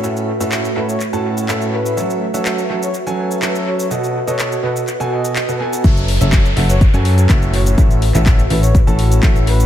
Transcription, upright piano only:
X:1
M:4/4
L:1/16
Q:1/4=124
K:F#dor
V:1 name="Upright piano"
[A,,CFAe]2 z [A,,CFAe]2 z [A,,CFAe] z2 [A,,CFAa]3 [A,,CFAe]4 | [F,CFAe]2 z [F,CFAe]2 z [F,CFAe] z2 [F,CFAg]3 [F,CFAe]4 | [B,,B,FAd]2 z [B,,B,FAd]2 z [B,,B,FAd] z2 [B,,B,FAg]3 z [B,,B,FAd] [B,FAg]2 | [F,CFAe]2 z [F,CFAe]2 z [F,CFAe] z2 [F,CFAg]3 [A,,CFAe]4 |
[A,,CFAe]2 z [A,,CFAe]2 z [A,,CFAe] z2 [A,,CFAa]3 [A,,CFAe]4 |]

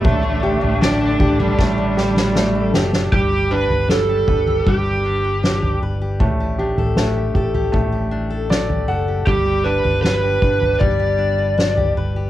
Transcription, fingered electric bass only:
X:1
M:4/4
L:1/16
Q:1/4=78
K:G
V:1 name="Fingered electric bass" clef=bass
A,,,3 A,,,3 A,,,2 A,,,6 F,,,2 | G,,,3 G,,,3 G,,,2 G,,,6 G,,,2 | A,,,3 A,,,3 A,,,2 A,,,6 F,,,2 | G,,,3 G,,,3 G,,,2 G,,,6 G,,,2 |]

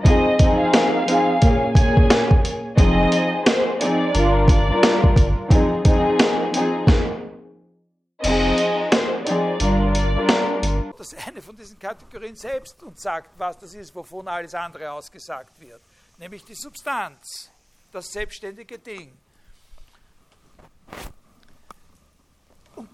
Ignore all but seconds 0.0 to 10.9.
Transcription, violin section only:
X:1
M:4/4
L:1/16
Q:"Swing 16ths" 1/4=88
K:Fm
V:1 name="Violin section"
e3 f6- f a3 z3 | e4 c2 =d4 d3 z3 | z16 | e4 c2 =d4 d3 z3 |]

